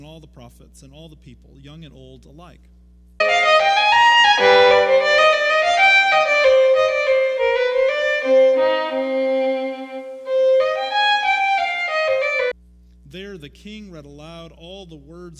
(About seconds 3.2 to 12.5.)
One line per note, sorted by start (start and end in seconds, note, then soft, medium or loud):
3.30 3.44 F5 loud
3.45 3.60 D#5 loud
3.62 3.76 G5 medium
3.76 3.92 G#5 loud
3.92 4.23 A#5 loud
4.24 4.39 G#5 loud
4.39 4.68 G3 medium
4.39 4.70 B4 loud
4.71 4.86 D5 medium
4.88 5.02 C5 medium
5.02 5.17 D5 loud
5.18 5.33 D#5 loud
5.33 5.49 D5 medium
5.49 5.65 D#5 medium
5.64 5.80 F5 loud
5.79 6.11 G5 loud
6.12 6.28 D#5 medium
6.27 6.43 D5 medium
6.44 6.75 C5 medium
6.76 6.91 D#5 medium
6.90 7.06 D5 medium
7.07 7.39 C5 medium
7.40 7.56 A#4 medium
7.56 7.72 B4 medium
7.74 7.90 C5 medium
7.88 8.23 D5 medium
8.24 8.56 C4 medium
8.24 8.57 C5 medium
8.58 8.92 D#4 medium
8.93 9.92 C4 medium
10.27 10.57 C5 medium
10.60 10.76 D#5 medium
10.78 10.93 G5 medium
10.92 11.24 G#5 medium
11.25 11.57 G5 medium
11.58 11.90 F5 medium
11.90 12.05 D#5 medium
12.08 12.23 C5 medium
12.22 12.38 D5 medium
12.39 12.52 B4 medium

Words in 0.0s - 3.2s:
all the prophets and all the people, young and old alike.